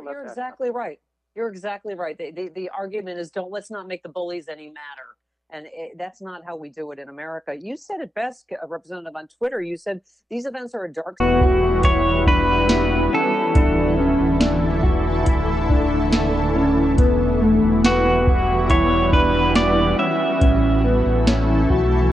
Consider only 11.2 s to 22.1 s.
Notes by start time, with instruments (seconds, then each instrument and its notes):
Already playing: sub bass E1, ambient pad E3 G3 B3 E4 F#4, clean electric guitar B3, pedal steel guitar F#4
11.41 clean electric guitar F#4, kick
11.83 clean electric guitar E4, pedal steel guitar C#5, kick, closed hi-hat
12.27 clean electric guitar D4, pedal steel guitar B4, kick
12.69 snare, closed hi-hat
13.13 clean electric guitar C#4, pedal steel guitar A4
13.55 sub bass D1, ambient pad D3 A3 E4 A4, clean electric guitar D4, kick, closed hi-hat
13.98 clean electric guitar C#4
14.19 sub bass D1
14.40 clean electric guitar D4, snare, closed hi-hat
14.83 sub bass E1, clean electric guitar F#4, kick
15.26 sub bass D1, clean electric guitar E4, kick, closed hi-hat
15.70 clean electric guitar D4, kick
16.12 snare, closed hi-hat
16.56 clean electric guitar C#4
16.98 sub bass E1, ambient pad E3 G3 B3 E4 F#4, clean electric guitar B3, kick, closed hi-hat
17.41 clean electric guitar A3
17.63 sub bass E1
17.84 clean electric guitar B3, pedal steel guitar F#4, snare, closed hi-hat
18.27 clean electric guitar F#4, kick
18.70 clean electric guitar E4, pedal steel guitar C#5, kick, closed hi-hat
19.13 clean electric guitar D4, pedal steel guitar B4, kick
19.55 pedal steel guitar D5, snare, closed hi-hat
19.99 clean electric guitar C#4, pedal steel guitar E5
20.40 sub bass A1, ambient pad E3 A3 E4 A4, clean electric guitar C#4, kick, closed hi-hat
20.84 clean electric guitar B3
21.06 sub bass A1
21.27 clean electric guitar C#4, snare, closed hi-hat
21.70 sub bass B1, clean electric guitar F#4, kick